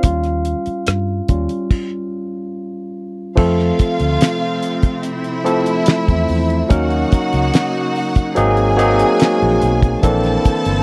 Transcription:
Already playing: F5
0.03 D#2 G3 C#4 F4, kick, closed hi-hat
0.24 cross-stick, closed hi-hat
0.45 closed hi-hat
0.66 muted fingered electric bass stroke, closed hi-hat
0.87 G2, cross-stick, closed hi-hat
1.28 D#2 G3 C#4 F4, kick, closed hi-hat
1.49 closed hi-hat
1.70 kick, crash
3.36 F2 C3 F3 A3 C4 F4 A4 F5, kick, crash
3.59 snare
3.79 kick, closed hi-hat
4.00 D2, closed hi-hat
4.21 snare, closed hi-hat
4.63 closed hi-hat
4.83 kick, closed hi-hat
5.03 E4 E5, closed hi-hat
5.24 closed hi-hat
5.44 F3 A3 C4 E4 A4, closed hi-hat
5.66 closed hi-hat
5.86 snare, closed hi-hat
6.08 E2, kick, closed hi-hat
6.28 E2, open hi-hat
6.50 closed hi-hat
6.69 D#2 C#3 F#3 A#3 C#4 D#4 F#4 A#4 F#5, kick, closed hi-hat
6.90 closed hi-hat
7.12 kick, closed hi-hat
7.33 C#2, closed hi-hat
7.54 snare, closed hi-hat
7.96 open hi-hat
8.15 kick, closed hi-hat
8.35 G#1 F#3 G#3 A#3 C4 D#4 F#4 G#4 G#5, closed hi-hat
8.57 closed hi-hat
8.77 F#3 A#3 C4 D#4 G#4, closed hi-hat
8.99 closed hi-hat
9.20 snare, closed hi-hat
9.42 A#1, closed hi-hat
9.62 B1, closed hi-hat
9.82 kick, closed hi-hat
10.02 A#1 D3 E3 A#3 C4 D4 E4 A4 A5, kick, closed hi-hat
10.24 snare, closed hi-hat
10.45 kick, closed hi-hat
10.65 G1, closed hi-hat

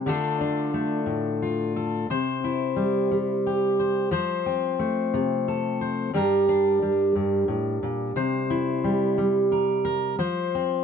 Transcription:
0.06 D3 A3 D4 F4 A4
0.41 D4
0.74 A3
1.06 A2
1.42 F4
1.76 A4
2.10 C3 C5
2.44 E4
2.76 G3
3.11 G3
3.46 G4
3.80 C5
4.11 F3 C5
4.46 C4
4.79 A3
5.14 C3
5.48 A4
5.81 C5
6.14 G2 G3 D4 G4 A#4
6.49 D4
6.82 G3
7.15 G2
7.48 A2
7.83 A#2
8.16 C3 C5
8.50 E4
8.84 G3
9.18 G3
9.52 A#4
9.85 A#4
10.19 F3 C5
10.55 C4

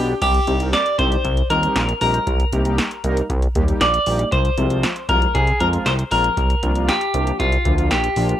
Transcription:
Already playing: B1 B3 D4 G4
0.22 C2 G4, kick, closed hi-hat, crash
0.34 closed hi-hat
0.47 C2 G3 C4 D#4 G4, closed hi-hat
0.60 G3 C4 D#4 A#4, closed hi-hat
0.73 D5, snare, closed hi-hat
0.86 closed hi-hat
0.99 C2 G3 C4 D#4 G4 C5, kick, closed hi-hat
1.12 closed hi-hat
1.25 C2, kick, closed hi-hat
1.37 closed hi-hat
1.50 D#2 G3 C4 D#4 F4 A#4, closed hi-hat
1.63 G3 C4 D#4 G4, closed hi-hat
1.76 A#1, snare, closed hi-hat
1.89 closed hi-hat
2.01 A#1 G3 C4 D#4 G4 A#4, open hi-hat
2.14 closed hi-hat
2.27 C2, kick, closed hi-hat
2.40 closed hi-hat
2.53 C2 G3 A#3 D#4 G4, closed hi-hat
2.65 G3 A#3 D#4 G4, closed hi-hat
2.78 snare, closed hi-hat
2.91 closed hi-hat
3.04 C2 G3 A#3 D#4 A#4, closed hi-hat
3.17 closed hi-hat
3.30 C2, kick, closed hi-hat
3.42 closed hi-hat
3.55 D#2 G3 A#3 D#4 G4, kick, closed hi-hat
3.68 G3 A#3 D#4 G4, closed hi-hat
3.81 A#1 D5, snare, closed hi-hat
3.94 closed hi-hat
4.06 A#1 G3 A#3 D#4 G4, open hi-hat
4.19 closed hi-hat
4.32 C2 C5, kick, closed hi-hat
4.45 closed hi-hat
4.58 C2 F3 G#3 C4 F4, closed hi-hat
4.70 F3 G#3 C4 F4, closed hi-hat
4.83 snare, closed hi-hat
4.96 closed hi-hat
5.09 C2 F3 G#3 C4 F4 A#4, kick, closed hi-hat
5.22 closed hi-hat
5.35 C2 G#4, kick, closed hi-hat
5.47 closed hi-hat
5.60 F2 F3 G#3 C4 F4 A#4, closed hi-hat
5.73 F3 G#3 C4 F4, closed hi-hat
5.86 C2 C5, snare, closed hi-hat
5.99 closed hi-hat
6.11 A#1 F3 G#3 C4 F4 A#4, open hi-hat
6.24 closed hi-hat
6.37 C2, kick, closed hi-hat
6.50 closed hi-hat
6.63 C2 F3 A#3 D4 F4, closed hi-hat
6.75 F3 A#3 D4 F4, closed hi-hat
6.89 G4, snare, closed hi-hat
7.01 closed hi-hat
7.14 C2 F3 A#3 D4 G4, closed hi-hat
7.27 closed hi-hat
7.40 C2 F4, kick, closed hi-hat
7.52 closed hi-hat
7.65 D2 F3 A#3 D4 F4, kick, closed hi-hat
7.78 F3 A#3 D4 F4, closed hi-hat
7.91 A#1 G4, snare, closed hi-hat
8.04 closed hi-hat
8.16 A#1 F3 A#3 D4 F4, open hi-hat
8.29 closed hi-hat

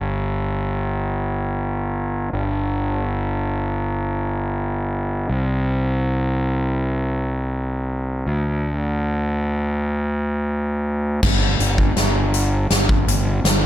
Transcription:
Already playing: G1
2.33 G1
5.29 C2
8.26 D2
11.23 G1, kick, snare, crash
11.59 G1, closed hi-hat
11.78 kick
11.96 G1, snare, closed hi-hat
12.34 closed hi-hat
12.70 G1, snare, closed hi-hat
12.89 kick
13.07 G1, closed hi-hat
13.44 G1, snare, closed hi-hat

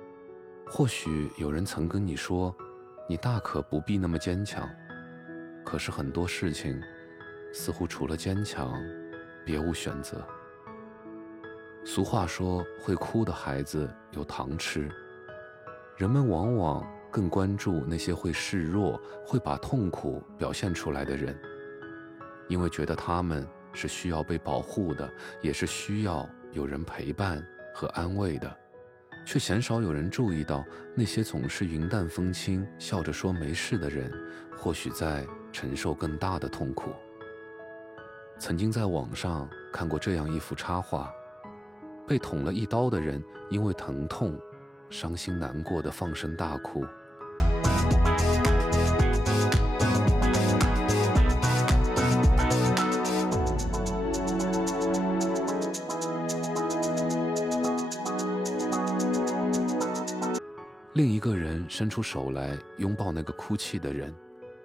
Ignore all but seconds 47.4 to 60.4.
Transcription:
Already playing: G#4 B5 D#6
47.63 E1 E3 B3 D#4 E4 G#4 B4 D#5, open hi-hat, low conga, shaker
47.78 E1, closed hi-hat, shaker
47.91 E2, muted clean electric guitar stroke, kick, closed hi-hat, high conga, shaker
48.05 D#4 E4 G#4, closed hi-hat, shaker
48.18 E1, open hi-hat, shaker
48.32 muted clean electric guitar stroke, closed hi-hat, high conga, shaker
48.45 E2 D#4 E4 G#4, kick, clap, closed hi-hat, shaker
48.60 closed hi-hat
48.72 E1, muted clean electric guitar stroke, open hi-hat, shaker
48.86 closed hi-hat, shaker
48.99 G#1 B3 F#4 G#4 F#5 B5, kick, closed hi-hat, shaker
49.13 closed hi-hat, shaker
49.26 G#2 B3 F#4 G#4, open hi-hat, high conga, shaker
49.41 closed hi-hat, shaker
49.53 G#1, kick, clap, closed hi-hat, shaker
49.79 G#2 F#3 B3 D#4 F#4 G#4, open hi-hat, low conga, shaker
49.95 G#2, closed hi-hat, shaker
50.07 G#1, muted clean electric guitar stroke, kick, closed hi-hat, high conga, shaker
50.21 B3 F#4 G#4, closed hi-hat, shaker
50.34 G#2, clap, open hi-hat, shaker
50.48 muted clean electric guitar stroke, closed hi-hat, high conga, shaker
50.60 G#1 B3 F#4 G#4, kick, clap, closed hi-hat, shaker
50.75 closed hi-hat
50.88 G#2, muted clean electric guitar stroke, open hi-hat, shaker
51.03 closed hi-hat, shaker
51.15 B1 B3 D#4 A4, kick, closed hi-hat, shaker
51.29 closed hi-hat, shaker
51.42 B2 B3 D#4 F#4, open hi-hat, high conga, shaker
51.57 closed hi-hat, shaker
51.69 B1, kick, clap, closed hi-hat, shaker
51.84 shaker
51.95 B2 F#3 B3 D#4 A4, open hi-hat, low conga, shaker
52.11 B2, closed hi-hat, shaker
52.23 B1, muted clean electric guitar stroke, kick, closed hi-hat, high conga, shaker
52.37 B3 D#4 A4, closed hi-hat, shaker
52.51 B2, open hi-hat, shaker
52.64 muted clean electric guitar stroke, closed hi-hat, high conga, shaker
52.77 B3 D#4 A4, clap, closed hi-hat, shaker
52.92 closed hi-hat, shaker
53.04 muted clean electric guitar stroke, open hi-hat, shaker
53.19 closed hi-hat, shaker
53.31 E3 E4 F#4 A4 C#5 F#5 A5, impact, shaker
53.47 shaker
53.59 shaker
53.73 E4 F#4 A4, shaker
53.86 shaker
54.12 F#3 C#4 E4 A4, shaker
54.27 muted clean electric guitar stroke, shaker
54.39 E4 F#4 A4, shaker
54.53 shaker
54.67 shaker
54.81 shaker
54.94 shaker
55.21 shaker
55.35 shaker
55.47 D#4 E4 G#4 B4 D#5 G#5, shaker
55.62 shaker
55.74 shaker
55.89 D#4 E4 G#4, shaker
56.02 shaker
56.28 E3 B3 G#4 D#5, shaker
56.43 muted clean electric guitar stroke, shaker
56.55 D#4 E4 G#4, shaker
56.70 shaker
56.83 shaker
56.97 shaker
57.10 shaker
57.36 shaker
57.51 shaker
57.64 B3 F#4 G#4, shaker
57.78 shaker
57.92 shaker
58.05 B3 F#4 G#4, shaker
58.19 shaker
58.44 F#3 B3 D#4 G#4, shaker
58.59 muted clean electric guitar stroke, shaker
58.72 B3 F#4 G#4, shaker
58.87 shaker
59.00 shaker
59.14 shaker
59.27 shaker
59.54 shaker
59.68 shaker
59.80 B3 D#4 A4 D#5 A5, shaker
59.95 shaker
60.08 shaker
60.21 B3 D#4 A4, shaker
60.35 shaker

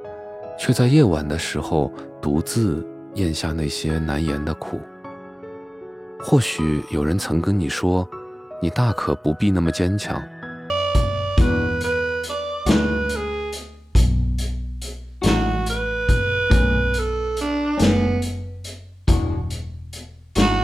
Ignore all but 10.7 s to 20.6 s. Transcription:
Already playing: F#2 D5
10.95 kick, closed hi-hat
11.37 E2 E3 G#3 D4 F#4 B4, kick, closed hi-hat
11.81 B4, closed hi-hat
12.23 closed hi-hat
12.30 D5
12.66 D2 E3 G#3 D4 F#4, snare, closed hi-hat
12.71 B4
13.09 closed hi-hat
13.16 G#4
13.53 closed hi-hat
13.95 B1, kick, closed hi-hat
14.38 closed hi-hat
14.82 closed hi-hat
15.22 A1 E3 G#3 D4 F#4, closed hi-hat
15.26 F#4, snare
15.66 B4, closed hi-hat
16.09 kick, closed hi-hat
16.50 B1 B2 D#3 A3 C#4, kick, closed hi-hat
16.94 closed hi-hat
16.99 A4
17.37 closed hi-hat
17.41 D4
17.77 F#1 B2 D#3 A3 C#4, closed hi-hat
17.82 B3, snare
18.22 closed hi-hat
18.64 closed hi-hat
19.08 E1 E3 G#3 D4 F#4, kick, closed hi-hat
19.50 closed hi-hat
19.93 closed hi-hat
20.35 G#1 E3 G#3 D4 F#4, snare, closed hi-hat
20.40 F#4

